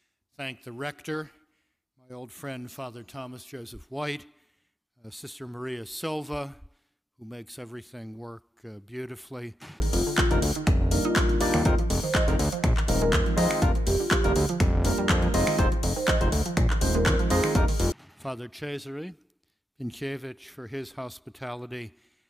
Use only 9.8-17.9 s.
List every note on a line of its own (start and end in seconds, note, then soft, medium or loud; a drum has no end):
9.82 9.85 D#3 loud
9.82 open hi-hat medium
9.93 10.03 F1 medium
9.93 9.99 G3 medium
9.93 10.07 F4 medium
9.93 open hi-hat loud
10.07 10.10 D3 loud
10.18 10.24 D#3 loud
10.18 10.32 F4 medium
10.18 kick loud
10.18 clap loud
10.18 closed hi-hat medium
10.30 10.39 F1 loud
10.30 10.38 G3 medium
10.30 10.38 A#3 medium
10.30 10.34 A#3 medium
10.30 10.38 D4 medium
10.30 10.38 D#4 medium
10.30 10.38 A#4 loud
10.30 closed hi-hat medium
10.42 10.52 D2 loud
10.42 10.48 D3 medium
10.42 open hi-hat loud
10.55 10.61 D#3 loud
10.55 closed hi-hat medium
10.67 10.99 F1 loud
10.67 10.73 G3 medium
10.67 finger snap medium
10.67 kick loud
10.67 closed hi-hat medium
10.81 10.85 D3 medium
10.91 11.00 D3 medium
10.91 11.38 G3 medium
10.91 11.38 A#3 medium
10.91 11.38 D4 medium
10.91 11.38 D#4 medium
10.91 11.38 A#4 medium
10.91 open hi-hat loud
11.05 11.10 D#4 loud
11.05 11.71 F4 loud
11.05 closed hi-hat soft
11.16 11.20 G3 loud
11.16 finger snap medium
11.16 kick loud
11.16 clap loud
11.16 closed hi-hat medium
11.29 11.34 D3 medium
11.29 closed hi-hat soft
11.40 11.51 D#2 soft
11.40 11.62 G3 medium
11.40 11.62 A#3 medium
11.40 11.62 D4 medium
11.40 11.50 D4 medium
11.40 11.63 D#4 medium
11.40 11.63 D5 loud
11.40 open hi-hat loud
11.54 11.62 D#2 medium
11.54 11.59 D3 loud
11.54 finger snap medium
11.54 open hi-hat medium
11.65 11.75 F1 loud
11.65 11.71 D#3 medium
11.65 11.73 G#3 loud
11.65 11.73 C4 medium
11.65 11.74 D#4 medium
11.65 11.74 F4 medium
11.65 11.74 A#4 loud
11.65 kick loud
11.65 closed hi-hat medium
11.78 11.82 F3 loud
11.78 closed hi-hat soft
11.90 12.00 F1 medium
11.90 11.96 G#3 medium
11.90 open hi-hat loud
12.03 12.06 D#3 loud
12.03 12.12 C5 medium
12.14 12.21 F3 loud
12.14 12.28 D#5 medium
12.14 kick loud
12.14 clap loud
12.14 closed hi-hat medium
12.28 12.36 F1 loud
12.28 12.31 F3 medium
12.28 12.35 G#3 medium
12.28 12.35 C4 medium
12.28 12.35 D#4 medium
12.28 12.35 F4 medium
12.28 12.35 A#4 loud
12.28 closed hi-hat medium
12.39 12.49 D2 loud
12.39 12.45 D#3 medium
12.39 open hi-hat loud
12.52 12.57 F3 loud
12.52 closed hi-hat medium
12.64 12.73 A#1 loud
12.64 12.70 G#3 medium
12.64 finger snap medium
12.64 kick loud
12.64 closed hi-hat medium
12.77 12.82 D#3 medium
12.77 clap soft
12.88 13.14 D#1 medium
12.88 12.92 F3 medium
12.88 13.34 G#3 medium
12.88 13.35 C4 medium
12.88 13.35 D#4 medium
12.88 13.35 F4 medium
12.88 13.35 A#4 medium
12.88 open hi-hat loud
13.01 13.05 G#3 loud
13.01 13.14 A#4 medium
13.01 closed hi-hat soft
13.13 13.22 F2 medium
13.13 13.19 D#3 loud
13.13 finger snap medium
13.13 kick loud
13.13 clap loud
13.13 closed hi-hat medium
13.26 13.34 F3 loud
13.26 closed hi-hat soft
13.36 13.47 F2 medium
13.36 13.59 G#3 medium
13.36 13.41 G#3 medium
13.36 13.59 C4 medium
13.36 13.59 D#4 medium
13.36 13.59 F4 medium
13.36 13.59 D#5 loud
13.36 open hi-hat loud
13.51 13.54 D#3 loud
13.51 finger snap medium
13.61 13.72 F1 loud
13.61 13.68 D3 medium
13.61 13.70 G3 loud
13.61 13.70 A#3 medium
13.61 13.70 D4 medium
13.61 13.70 F4 medium
13.61 13.70 A#4 loud
13.61 kick loud
13.61 closed hi-hat medium
13.75 13.78 F3 loud
13.75 closed hi-hat soft
13.86 13.96 F1 medium
13.86 13.93 G3 medium
13.86 13.97 G4 loud
13.86 open hi-hat loud
13.99 14.03 D3 medium
13.99 14.09 F4 medium
14.11 14.17 F3 loud
14.11 14.19 G4 medium
14.11 kick loud
14.11 clap loud
14.11 closed hi-hat medium
14.24 14.33 F1 loud
14.24 14.28 F3 medium
14.24 14.31 G3 loud
14.24 14.31 A#3 medium
14.24 14.31 D4 medium
14.24 14.31 F4 medium
14.24 14.32 G4 medium
14.24 14.32 A#4 loud
14.24 closed hi-hat medium
14.36 14.46 D2 loud
14.36 14.42 D3 medium
14.36 open hi-hat loud
14.49 14.54 F3 loud
14.49 closed hi-hat medium
14.60 14.92 F1 loud
14.60 14.66 G3 medium
14.60 finger snap medium
14.60 kick loud
14.60 closed hi-hat medium
14.74 14.79 D3 medium
14.84 14.88 F3 medium
14.84 15.31 G3 medium
14.84 15.31 A#3 medium
14.84 15.31 D4 medium
14.84 15.31 F4 medium
14.84 15.32 A#4 medium
14.84 open hi-hat loud
14.98 15.07 F2 soft
14.98 15.01 G3 loud
14.98 closed hi-hat soft
15.09 15.28 F2 loud
15.09 15.16 D3 loud
15.09 finger snap medium
15.09 kick loud
15.09 clap loud
15.09 closed hi-hat medium
15.22 15.30 F3 loud
15.22 closed hi-hat soft
15.34 15.44 F1 medium
15.34 15.56 G#3 medium
15.34 15.38 G#3 medium
15.34 15.56 C4 medium
15.34 15.56 D#4 medium
15.34 15.56 F4 medium
15.34 15.56 D#5 loud
15.34 open hi-hat loud
15.47 15.50 D#3 loud
15.47 finger snap medium
15.47 open hi-hat medium
15.58 15.68 F1 loud
15.58 15.67 G#3 medium
15.58 15.67 C4 medium
15.58 15.67 D#4 medium
15.58 15.67 F4 medium
15.58 15.67 C5 loud
15.58 kick loud
15.58 closed hi-hat medium
15.72 15.75 F3 loud
15.72 closed hi-hat soft
15.83 15.93 F1 medium
15.83 15.89 G#3 medium
15.83 open hi-hat loud
15.96 15.99 D#3 loud
15.96 16.06 C5 medium
16.08 16.14 F3 loud
16.08 16.22 D#5 medium
16.08 kick loud
16.08 clap loud
16.08 closed hi-hat medium
16.20 16.29 F1 loud
16.20 16.24 F3 medium
16.20 16.28 G#3 medium
16.20 16.28 C4 medium
16.20 16.28 D#4 medium
16.20 16.28 F4 medium
16.20 16.28 C5 loud
16.20 closed hi-hat medium
16.32 16.42 D2 loud
16.32 16.38 D#3 medium
16.32 open hi-hat loud
16.46 16.51 F3 loud
16.46 closed hi-hat medium
16.57 16.67 A#1 loud
16.57 16.63 G#3 medium
16.57 finger snap medium
16.57 kick loud
16.57 closed hi-hat medium
16.70 16.75 D#3 medium
16.70 clap soft
16.81 17.08 D#1 medium
16.81 16.85 F3 medium
16.81 17.28 G#3 medium
16.81 17.28 C4 medium
16.81 17.28 D#4 medium
16.81 17.28 F4 medium
16.81 17.28 C5 medium
16.81 open hi-hat loud
16.94 16.98 G#3 loud
16.94 17.07 A#4 medium
16.94 closed hi-hat soft
17.06 17.16 F2 medium
17.06 17.12 D#3 loud
17.06 finger snap medium
17.06 kick loud
17.06 clap loud
17.06 closed hi-hat medium
17.19 17.27 F3 loud
17.19 closed hi-hat soft
17.30 17.41 F2 medium
17.30 17.52 G#3 loud
17.30 17.34 G#3 medium
17.30 17.52 C4 medium
17.30 17.53 D#4 medium
17.30 17.53 F4 medium
17.30 17.45 G#4 medium
17.30 17.53 D#5 loud
17.30 open hi-hat loud
17.44 17.47 D#3 loud
17.44 finger snap medium
17.55 17.65 F1 loud
17.55 17.61 D3 medium
17.55 17.63 G3 loud
17.55 17.63 A#3 medium
17.55 17.64 D4 medium
17.55 17.64 D#4 medium
17.55 17.64 A#4 loud
17.55 kick loud
17.55 closed hi-hat medium
17.68 17.72 D#3 loud
17.68 open hi-hat medium
17.80 17.90 F1 medium
17.80 17.86 G3 medium
17.80 17.92 F4 medium
17.80 open hi-hat loud